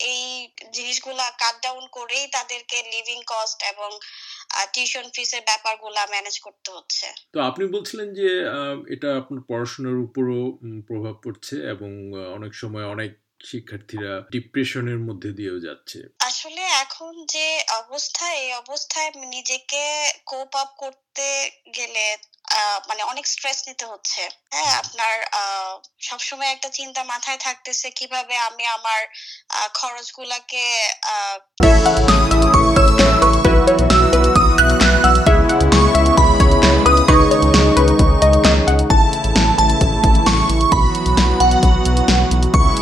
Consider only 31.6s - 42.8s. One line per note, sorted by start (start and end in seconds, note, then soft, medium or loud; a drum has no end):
31.60 31.79 A1 loud
31.60 33.43 C#3 medium
31.60 35.23 E3 medium
31.60 33.43 A3 medium
31.60 33.41 E4 medium
31.60 33.43 E4 medium
31.60 33.41 A4 medium
31.60 33.41 C#5 medium
31.60 33.41 E5 medium
31.60 31.81 E5 loud
31.60 kick loud
31.60 crash medium
31.86 32.03 F#5 medium
31.86 closed hi-hat medium
31.97 32.05 A1 medium
31.97 closed hi-hat medium
32.08 32.24 A1 loud
32.08 32.51 D#6 medium
32.08 snare loud
32.08 closed hi-hat medium
32.31 32.47 A1 loud
32.31 32.63 E5 medium
32.31 closed hi-hat medium
32.42 closed hi-hat medium
32.54 32.70 A1 loud
32.54 32.77 C#6 loud
32.54 kick medium
32.54 closed hi-hat medium
32.76 32.92 A1 loud
32.76 32.85 C#5 medium
32.76 33.23 E6 loud
32.76 kick medium
32.76 closed hi-hat medium
32.88 closed hi-hat soft
32.99 33.15 A1 loud
32.99 33.08 C#5 medium
32.99 snare loud
32.99 clap medium
32.99 closed hi-hat medium
33.22 33.38 A1 loud
33.22 33.31 B4 medium
33.22 33.43 C#6 medium
33.22 closed hi-hat medium
33.33 closed hi-hat soft
33.45 33.61 B1 loud
33.45 35.25 F#3 medium
33.45 37.05 B3 medium
33.45 35.23 E4 medium
33.45 35.25 F#4 medium
33.45 35.23 F#4 medium
33.45 35.23 B4 medium
33.45 33.62 B4 loud
33.45 35.23 E5 medium
33.45 kick loud
33.45 closed hi-hat medium
33.67 33.85 C#5 medium
33.67 closed hi-hat medium
33.79 33.87 B1 loud
33.79 closed hi-hat medium
33.90 34.06 B1 loud
33.90 34.37 E6 medium
33.90 snare loud
33.90 closed hi-hat medium
34.13 34.29 B1 loud
34.13 34.31 B4 medium
34.13 closed hi-hat medium
34.24 closed hi-hat medium
34.36 34.51 B1 loud
34.36 34.46 D#6 loud
34.36 kick medium
34.36 closed hi-hat medium
34.58 34.74 B1 loud
34.58 34.76 E5 medium
34.58 35.05 F#6 loud
34.58 closed hi-hat medium
34.70 closed hi-hat medium
34.81 34.97 B1 loud
34.81 34.90 E5 medium
34.81 snare loud
34.81 clap medium
34.81 closed hi-hat medium
35.04 35.20 B1 loud
35.04 35.13 F#5 medium
35.04 35.14 E6 medium
35.04 closed hi-hat medium
35.15 closed hi-hat medium
35.26 35.42 C#2 loud
35.26 38.86 C#3 medium
35.26 38.86 G#3 medium
35.26 37.06 E4 medium
35.26 37.05 E4 medium
35.26 37.05 G#4 medium
35.26 37.05 C#5 medium
35.26 37.05 E5 medium
35.26 35.44 E5 loud
35.26 kick loud
35.26 closed hi-hat medium
35.49 35.67 F#5 medium
35.49 closed hi-hat medium
35.61 35.68 C#2 medium
35.61 closed hi-hat medium
35.72 35.88 C#2 loud
35.72 36.14 C#6 medium
35.72 snare loud
35.72 closed hi-hat medium
35.95 36.11 C#2 loud
35.95 36.27 E5 medium
35.95 closed hi-hat medium
36.06 closed hi-hat medium
36.17 36.33 C#2 loud
36.17 36.88 B5 medium
36.17 kick medium
36.17 closed hi-hat medium
36.40 36.56 C#2 medium
36.40 36.49 C#5 medium
36.40 kick medium
36.40 closed hi-hat medium
36.51 closed hi-hat medium
36.63 36.79 C#2 loud
36.63 36.72 C#5 medium
36.63 snare loud
36.63 clap medium
36.63 closed hi-hat medium
36.86 37.01 C#2 loud
36.86 36.94 B4 medium
36.86 37.09 D#6 loud
36.86 closed hi-hat medium
36.97 closed hi-hat soft
37.08 37.24 C#2 loud
37.08 38.88 D#3 medium
37.08 38.88 D#4 medium
37.08 38.87 D#4 medium
37.08 38.87 G#4 medium
37.08 37.26 B4 loud
37.08 38.87 C#5 medium
37.08 38.87 D#5 medium
37.08 38.41 C#6 loud
37.08 kick loud
37.08 closed hi-hat medium
37.31 37.49 C#5 medium
37.31 closed hi-hat medium
37.42 37.50 C#2 loud
37.42 closed hi-hat medium
37.54 37.70 C#2 loud
37.54 snare loud
37.54 closed hi-hat medium
37.77 37.92 C#2 loud
37.77 37.94 B4 medium
37.77 closed hi-hat medium
37.88 closed hi-hat medium
37.99 38.15 C#2 loud
37.99 kick medium
37.99 closed hi-hat medium
38.22 38.38 C#2 loud
38.22 38.40 D#5 medium
38.22 closed hi-hat medium
38.33 closed hi-hat soft
38.45 38.61 C#2 loud
38.45 38.54 D#5 medium
38.45 snare loud
38.45 clap medium
38.45 closed hi-hat medium
38.67 38.83 C#2 loud
38.67 38.76 F#5 medium
38.67 closed hi-hat medium
38.79 closed hi-hat medium
38.90 39.06 A1 loud
38.90 40.70 C#3 medium
38.90 42.50 E3 medium
38.90 40.70 A3 medium
38.90 40.70 E4 medium
38.90 39.57 A5 medium
38.90 kick loud
38.90 closed hi-hat medium
39.13 closed hi-hat medium
39.24 39.32 A1 medium
39.24 closed hi-hat medium
39.36 39.51 A1 loud
39.36 snare loud
39.36 closed hi-hat medium
39.58 39.74 A1 loud
39.58 40.29 A5 medium
39.58 closed hi-hat medium
39.70 closed hi-hat soft
39.81 39.97 A1 loud
39.81 kick medium
39.81 closed hi-hat medium
40.04 40.20 A1 loud
40.04 kick medium
40.04 closed hi-hat medium
40.15 closed hi-hat soft
40.26 40.42 A1 loud
40.26 40.73 C#6 loud
40.26 snare loud
40.26 closed hi-hat medium
40.49 40.65 A1 medium
40.49 closed hi-hat medium
40.61 closed hi-hat soft
40.72 40.88 B1 loud
40.72 42.52 F#3 medium
40.72 42.52 B3 medium
40.72 42.52 F#4 medium
40.72 41.42 B5 loud
40.72 kick loud
40.72 closed hi-hat medium
40.95 closed hi-hat medium
41.06 41.14 B1 loud
41.06 closed hi-hat medium
41.17 41.33 B1 loud
41.17 snare loud
41.17 closed hi-hat medium
41.40 41.56 B1 medium
41.40 42.27 F#5 medium
41.40 closed hi-hat medium
41.51 closed hi-hat medium
41.63 41.79 B1 loud
41.63 kick medium
41.63 closed hi-hat medium
41.85 42.01 B1 medium
41.85 closed hi-hat medium
41.97 closed hi-hat soft
42.08 42.24 B1 loud
42.08 snare loud
42.08 closed hi-hat medium
42.31 42.47 B1 loud
42.31 closed hi-hat medium
42.43 closed hi-hat soft
42.54 42.70 C#2 loud
42.54 42.81 C#3 medium
42.54 42.81 G#3 medium
42.54 42.81 B3 medium
42.54 42.81 E4 medium
42.54 42.81 C#6 medium
42.54 kick loud
42.54 closed hi-hat medium
42.77 closed hi-hat medium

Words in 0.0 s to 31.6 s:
এই জিনিসগুলা কাট ডাউন করেই তাদেরকে লিভিং কস্ট এবং টিউশন ফিস ফিসের ব্যাপারগুলা ম্যানেজ করতে হচ্ছে। তো আপনি বলছিলেন যে এটা আপনার পড়াশোনার উপরও প্রভাব পড়ছে এবং অনেক সময় অনেক শিক্ষার্থীরা ডিপ্রেশনের মধ্যে দিয়েও যাচ্ছে। আসলে এখন যে অবস্থা এই অবস্থায় নিজেকে কোপ আপ করতে গেলে মানে অনেক স্ট্রেস নিতে হচ্ছে। হ্যাঁ আপনার আহ, সবসময় একটা চিন্তা মাথায় থাকতেছে কীভাবে আমি আমার খরচগুলাকে আহ,